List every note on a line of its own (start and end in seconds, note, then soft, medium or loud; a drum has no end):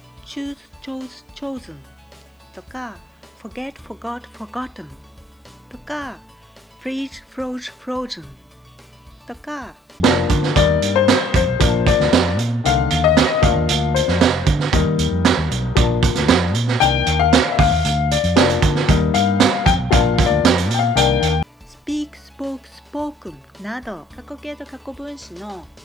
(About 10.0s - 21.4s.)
10.03 10.24 F1 loud
10.03 10.53 F3 medium
10.03 10.53 A#3 medium
10.03 10.54 D4 medium
10.03 snare loud
10.03 closed hi-hat medium
10.29 10.50 D3 medium
10.29 kick loud
10.29 closed hi-hat medium
10.43 snare soft
10.55 10.77 D#2 loud
10.55 11.56 G3 medium
10.55 11.56 A#3 medium
10.55 11.57 D#4 medium
10.55 10.97 D5 loud
10.55 kick medium
10.55 closed hi-hat medium
10.82 11.13 G2 medium
10.82 closed hi-hat medium
10.96 11.32 C5 loud
11.08 snare loud
11.08 closed hi-hat loud
11.34 11.44 F2 medium
11.34 11.89 C5 loud
11.34 kick medium
11.34 closed hi-hat medium
11.48 11.58 B1 medium
11.59 11.91 A#1 loud
11.59 12.34 F3 medium
11.59 12.35 A#3 medium
11.59 12.35 D4 medium
11.59 kick loud
11.59 closed hi-hat medium
11.87 12.35 D5 loud
11.87 kick medium
11.87 closed hi-hat medium
12.00 12.10 D2 medium
12.00 snare soft
12.12 12.38 F2 medium
12.12 snare loud
12.12 closed hi-hat medium
12.38 12.59 A#2 medium
12.38 closed hi-hat medium
12.64 12.85 C2 medium
12.64 13.39 D3 medium
12.64 13.39 D#3 medium
12.64 13.39 A#3 medium
12.64 13.06 F5 loud
12.64 closed hi-hat medium
12.90 13.22 D#2 medium
12.90 closed hi-hat medium
13.04 13.44 D#5 loud
13.17 snare loud
13.17 closed hi-hat loud
13.42 13.53 D2 medium
13.42 14.17 F3 medium
13.42 14.17 A#3 soft
13.42 14.17 D4 medium
13.42 13.91 F5 medium
13.42 kick loud
13.42 closed hi-hat medium
13.56 13.66 D#2 medium
13.69 14.00 D2 loud
13.69 closed hi-hat medium
13.94 14.43 C5 medium
13.94 closed hi-hat medium
14.08 14.23 F2 medium
14.08 snare soft
14.21 14.42 F1 medium
14.21 snare loud
14.21 closed hi-hat medium
14.47 14.67 D3 medium
14.47 kick loud
14.47 closed hi-hat medium
14.60 snare soft
14.72 14.83 D#2 medium
14.72 15.73 G3 medium
14.72 15.73 A#3 medium
14.72 15.73 D#4 medium
14.72 kick medium
14.72 closed hi-hat medium
14.85 14.96 D#3 medium
14.98 15.09 D#2 loud
14.98 closed hi-hat medium
15.11 15.32 F2 medium
15.25 snare loud
15.25 closed hi-hat loud
15.37 15.48 D#2 medium
15.51 15.71 B1 medium
15.51 closed hi-hat medium
15.75 16.07 A#1 loud
15.75 16.50 F3 medium
15.75 16.50 A#3 medium
15.75 16.51 D4 medium
15.75 kick loud
15.75 closed hi-hat medium
16.03 kick loud
16.03 closed hi-hat medium
16.15 16.26 D2 medium
16.15 snare soft
16.15 closed hi-hat soft
16.28 16.55 F2 medium
16.28 snare loud
16.28 closed hi-hat medium
16.55 16.76 A#2 medium
16.55 closed hi-hat medium
16.68 snare soft
16.80 17.01 C2 medium
16.80 17.55 D#3 medium
16.80 17.55 A#3 medium
16.80 17.55 D4 medium
16.80 17.17 G5 loud
16.80 closed hi-hat medium
17.06 17.37 D#2 medium
17.06 closed hi-hat medium
17.20 17.53 F5 loud
17.33 snare loud
17.33 closed hi-hat loud
17.52 17.59 E5 medium
17.59 17.69 D2 medium
17.59 18.13 F5 loud
17.59 kick loud
17.59 open hi-hat soft
17.71 17.82 D#2 medium
17.85 18.15 D2 loud
17.85 closed hi-hat medium
18.11 18.60 D5 medium
18.11 closed hi-hat medium
18.24 18.34 F2 medium
18.24 closed hi-hat soft
18.36 18.57 F1 loud
18.36 18.86 F3 medium
18.36 18.86 A#3 medium
18.36 18.86 D4 medium
18.36 snare loud
18.36 closed hi-hat medium
18.50 closed hi-hat medium
18.62 18.83 D3 medium
18.62 kick medium
18.62 closed hi-hat medium
18.75 snare soft
18.88 19.09 D#2 loud
18.88 19.62 G3 medium
18.88 19.63 A#3 medium
18.88 19.63 D#4 medium
18.88 kick medium
18.88 closed hi-hat medium
19.14 19.45 G2 medium
19.14 19.63 F5 loud
19.14 closed hi-hat medium
19.40 snare loud
19.40 closed hi-hat loud
19.66 19.77 F2 medium
19.66 19.72 G5 loud
19.66 kick loud
19.66 closed hi-hat medium
19.79 19.89 B1 medium
19.90 20.23 A#1 loud
19.90 20.65 F3 medium
19.90 20.66 A#3 medium
19.90 20.66 D4 medium
19.90 20.28 F5 loud
19.90 kick loud
19.90 closed hi-hat medium
20.19 kick medium
20.19 closed hi-hat medium
20.26 20.76 D5 medium
20.30 20.41 D2 medium
20.44 20.70 F2 medium
20.44 snare loud
20.44 closed hi-hat medium
20.58 closed hi-hat medium
20.70 20.91 A#2 medium
20.70 closed hi-hat medium
20.74 20.79 G5 medium
20.79 20.97 F5 medium
20.95 21.16 C2 loud
20.95 21.30 D#3 medium
20.95 21.31 A#3 medium
20.95 21.31 D4 medium
20.95 21.43 G5 loud
20.95 closed hi-hat medium
21.22 21.43 D#2 medium
21.22 closed hi-hat medium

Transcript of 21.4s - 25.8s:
speak, spoke, spoken など過去形と過去分詞の